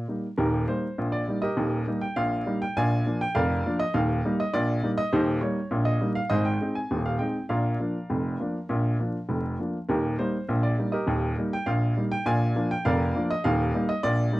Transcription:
0.08 0.25 G3 soft
0.08 0.26 A#3 soft
0.08 0.26 D#4 soft
0.37 0.64 D#1 medium
0.37 0.64 D#2 medium
0.37 0.67 D#4 medium
0.37 0.67 G4 medium
0.37 0.62 A#4 medium
0.68 0.85 G3 soft
0.68 0.85 A#3 medium
0.68 0.85 D#4 medium
0.68 1.11 C5 medium
0.98 1.24 A#1 medium
0.98 1.24 A#2 medium
1.12 1.36 D5 medium
1.28 1.45 G3 medium
1.28 1.45 A#3 soft
1.28 1.45 D#4 medium
1.42 1.98 G4 medium
1.42 1.98 A#4 medium
1.42 1.99 D#5 medium
1.57 1.83 D#1 medium
1.57 1.83 D#2 medium
1.87 2.04 G3 medium
1.87 2.04 A#3 medium
1.87 2.04 D#4 medium
2.01 2.17 G5 medium
2.16 2.42 A#1 medium
2.16 2.42 A#2 medium
2.16 2.59 F5 loud
2.46 2.63 G3 medium
2.46 2.63 A#3 medium
2.46 2.63 D#4 medium
2.62 2.76 G5 loud
2.77 3.02 A#1 medium
2.77 3.02 A#2 medium
2.77 3.18 D5 medium
2.77 3.18 F5 medium
2.77 3.19 G#5 loud
3.06 3.22 F3 medium
3.06 3.23 A#3 medium
3.06 3.23 D4 medium
3.21 3.36 G5 loud
3.35 3.61 F1 medium
3.35 3.60 F2 medium
3.35 3.77 A#4 medium
3.35 3.77 D5 medium
3.35 3.77 F5 loud
3.66 3.82 F3 medium
3.66 3.82 A#3 medium
3.66 3.83 D4 medium
3.80 3.94 D#5 loud
3.94 4.19 D#1 medium
3.94 4.19 D#2 loud
3.94 4.36 F5 loud
4.25 4.41 G3 medium
4.25 4.41 A#3 medium
4.25 4.41 D#4 medium
4.40 4.54 D#5 loud
4.53 4.79 A#1 medium
4.53 4.79 A#2 medium
4.53 4.89 D5 loud
4.83 4.99 G3 medium
4.83 5.00 A#3 medium
4.83 5.00 D#4 medium
4.98 5.12 D#5 loud
5.13 5.38 D#1 medium
5.13 5.38 D#2 loud
5.13 5.41 D#4 medium
5.13 5.40 G4 medium
5.13 5.36 C5 loud
5.41 5.58 G3 medium
5.41 5.58 A#3 medium
5.41 5.59 D#4 medium
5.41 5.84 C#5 medium
5.71 5.97 A#1 medium
5.71 5.96 A#2 medium
5.85 6.09 D#5 medium
6.01 6.17 G3 medium
6.01 6.18 A#3 medium
6.01 6.18 D#4 medium
6.15 6.30 F5 loud
6.30 6.55 G#1 medium
6.30 6.56 G#2 medium
6.30 6.45 G#4 medium
6.30 6.45 C5 medium
6.30 6.45 D#5 loud
6.45 6.73 G5 medium
6.61 6.77 G#3 medium
6.61 6.78 C4 medium
6.61 6.78 D#4 medium
6.75 6.99 G#5 medium
6.91 7.16 D#1 medium
6.91 7.16 D#2 medium
7.06 7.20 F5 medium
7.19 7.36 G#3 soft
7.19 7.37 C4 soft
7.19 7.37 D#4 medium
7.19 7.43 G5 medium
7.49 7.75 A#1 medium
7.49 7.75 A#2 medium
7.49 9.26 A#4 medium
7.49 9.26 D5 medium
7.49 9.25 F5 medium
7.80 7.96 F3 medium
7.80 7.97 A#3 soft
7.80 7.97 D4 medium
8.10 8.35 F1 medium
8.10 8.35 F2 medium
8.40 8.56 F3 soft
8.40 8.57 A#3 soft
8.40 8.57 D4 medium
8.69 8.95 A#1 medium
8.69 8.95 A#2 medium
9.00 9.16 F3 soft
9.00 9.16 A#3 soft
9.00 9.16 D4 medium
9.29 9.54 F1 medium
9.29 9.54 F2 medium
9.59 9.76 F3 soft
9.59 9.76 A#3 soft
9.59 9.76 D4 soft
9.88 10.14 D#1 medium
9.88 10.14 D#2 medium
9.88 10.17 D#4 medium
9.88 10.17 G4 medium
9.88 10.17 A#4 medium
10.19 10.35 G3 medium
10.19 10.36 A#3 medium
10.19 10.36 D#4 medium
10.19 10.61 C5 medium
10.49 10.74 A#1 medium
10.49 10.74 A#2 medium
10.63 10.87 D5 medium
10.79 10.95 G3 soft
10.79 10.95 A#3 soft
10.79 10.95 D#4 medium
10.92 11.49 G4 medium
10.92 11.49 A#4 medium
10.92 11.40 D#5 medium
11.07 11.33 D#1 medium
11.07 11.33 D#2 medium
11.38 11.54 G3 soft
11.38 11.54 A#3 medium
11.38 11.55 D#4 medium
11.53 11.68 G5 loud
11.66 11.92 A#1 medium
11.66 11.92 A#2 medium
11.66 12.02 F5 loud
11.97 12.13 G3 medium
11.97 12.14 A#3 soft
11.97 12.14 D#4 medium
12.12 12.27 G5 loud
12.26 12.52 A#1 medium
12.26 12.51 A#2 medium
12.26 12.68 D5 medium
12.26 12.68 F5 medium
12.26 12.69 G#5 loud
12.56 12.72 F3 medium
12.56 12.72 A#3 medium
12.56 12.73 D4 medium
12.71 12.86 G5 loud
12.85 13.11 F1 medium
12.85 13.11 F2 medium
12.85 13.27 A#4 medium
12.85 13.28 D5 medium
12.85 13.21 F5 loud
13.15 13.32 F3 medium
13.15 13.32 A#3 medium
13.15 13.32 D4 medium
13.30 13.45 D#5 loud
13.44 13.70 D#1 loud
13.44 13.70 D#2 loud
13.44 13.87 F5 loud
13.74 13.90 G3 medium
13.74 13.91 A#3 medium
13.74 13.91 D#4 medium
13.89 14.04 D#5 loud
14.03 14.29 A#1 medium
14.03 14.29 A#2 medium
14.03 14.39 D5 loud
14.33 14.39 G3 medium
14.33 14.39 A#3 medium
14.33 14.39 D#4 medium

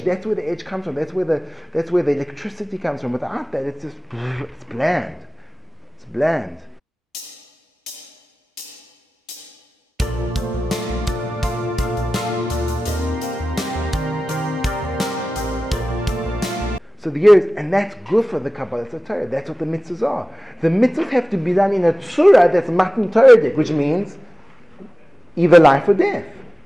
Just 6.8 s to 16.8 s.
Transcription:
7.15 closed hi-hat medium
7.86 closed hi-hat medium
8.57 closed hi-hat medium
9.29 closed hi-hat medium
10.00 10.27 A#1 loud
10.00 11.03 A#2 medium
10.00 12.86 F3 medium
10.00 10.34 A#3 loud
10.00 10.34 F4 medium
10.00 10.34 A4 medium
10.00 10.34 D5 loud
10.00 12.83 F5 medium
10.00 12.83 A5 medium
10.00 12.83 D6 medium
10.00 kick loud
10.00 closed hi-hat medium
10.35 10.69 A3 medium
10.35 12.93 A3 medium
10.35 10.70 F4 medium
10.35 10.70 A4 medium
10.35 10.70 C5 medium
10.35 kick medium
10.35 closed hi-hat medium
10.54 10.67 A#1 loud
10.71 11.05 A3 medium
10.71 11.05 F4 medium
10.71 11.41 F4 medium
10.71 11.05 A4 medium
10.71 11.06 D5 medium
10.71 snare loud
10.71 closed hi-hat medium
10.89 11.03 A#1 loud
11.07 11.41 A#2 medium
11.07 11.34 A#2 medium
11.07 11.77 D4 medium
11.07 11.41 F4 medium
11.07 11.41 A4 medium
11.07 11.42 D5 medium
11.07 kick medium
11.07 closed hi-hat medium
11.43 11.77 A#2 medium
11.43 11.70 A#2 loud
11.43 12.13 F4 medium
11.43 11.77 F4 medium
11.43 11.77 A4 medium
11.43 11.77 F5 medium
11.43 kick medium
11.43 closed hi-hat medium
11.78 12.12 A#2 medium
11.78 12.49 D4 medium
11.78 12.12 F4 medium
11.78 12.13 A4 medium
11.78 12.13 F5 loud
11.78 kick medium
11.78 closed hi-hat medium
11.97 12.10 A#1 medium
11.97 closed hi-hat soft
12.14 12.48 A#2 loud
12.14 12.93 F4 medium
12.14 12.48 F4 medium
12.14 12.48 A4 medium
12.14 12.49 F5 loud
12.14 snare loud
12.14 closed hi-hat medium
12.50 12.77 D2 medium
12.50 12.84 A#2 medium
12.50 12.93 D4 medium
12.50 12.84 F4 medium
12.50 12.84 A4 medium
12.50 12.84 D5 medium
12.50 closed hi-hat medium
12.68 closed hi-hat soft
12.85 13.13 D#2 loud
12.85 13.89 D#3 medium
12.85 15.71 D#3 medium
12.85 13.19 C4 medium
12.85 13.20 G4 medium
12.85 15.69 A#4 medium
12.85 13.20 A#4 medium
12.85 13.20 D#5 loud
12.85 15.69 G5 medium
12.85 15.69 A#5 medium
12.85 15.69 C6 medium
12.85 closed hi-hat medium
13.21 16.07 A#3 medium
13.21 13.55 C4 medium
13.21 13.55 G4 medium
13.21 13.56 A#4 medium
13.21 13.56 F5 medium
13.21 closed hi-hat medium
13.40 13.53 D#2 medium
13.57 13.91 C4 medium
13.57 13.91 G4 medium
13.57 14.28 G4 medium
13.57 13.91 A#4 medium
13.57 13.92 D#5 medium
13.57 snare loud
13.57 closed hi-hat medium
13.75 13.89 D#2 medium
13.93 14.20 D#3 medium
13.93 14.27 C4 medium
13.93 14.63 C4 medium
13.93 14.27 G4 medium
13.93 14.27 A#4 medium
13.93 14.27 D5 medium
13.93 kick medium
13.93 closed hi-hat medium
14.29 14.56 D#3 loud
14.29 14.63 C4 medium
14.29 14.99 G4 medium
14.29 14.63 G4 medium
14.29 14.63 A#4 medium
14.29 14.63 C5 medium
14.29 closed hi-hat medium
14.64 14.98 C4 medium
14.64 15.35 C4 medium
14.64 14.98 G4 medium
14.64 14.99 A#4 medium
14.64 14.99 D5 loud
14.64 kick medium
14.64 closed hi-hat medium
14.82 14.96 D#2 medium
14.99 15.34 C4 loud
14.99 15.34 G4 medium
14.99 15.79 G4 medium
14.99 15.34 A#4 medium
14.99 15.34 D#5 loud
14.99 snare loud
14.99 closed hi-hat medium
15.35 15.63 A1 medium
15.35 15.69 C4 medium
15.35 15.79 C4 medium
15.35 15.70 G4 medium
15.35 15.70 A#4 medium
15.35 15.70 D#5 medium
15.35 closed hi-hat medium
15.71 15.98 A#1 loud
15.71 16.75 A#2 medium
15.71 16.78 F3 medium
15.71 16.05 A#3 loud
15.71 16.05 F4 medium
15.71 16.06 A4 medium
15.71 16.06 D5 loud
15.71 16.78 F5 medium
15.71 16.78 A5 medium
15.71 16.78 D6 medium
15.71 kick loud
15.71 closed hi-hat medium
16.07 16.41 A3 medium
16.07 16.78 A3 medium
16.07 16.41 F4 medium
16.07 16.41 A4 medium
16.07 16.42 D5 medium
16.07 kick medium
16.07 closed hi-hat medium
16.25 16.39 A#1 loud
16.42 16.77 A3 medium
16.42 16.78 F4 medium
16.42 16.77 F4 medium
16.42 16.77 A4 medium
16.42 16.77 F5 medium
16.42 snare loud
16.42 closed hi-hat medium
16.61 16.74 A#1 loud

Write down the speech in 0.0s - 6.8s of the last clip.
That's where the edge comes from. That's where the that's where the electricity comes from. Without that, it's just it's bland. Bland.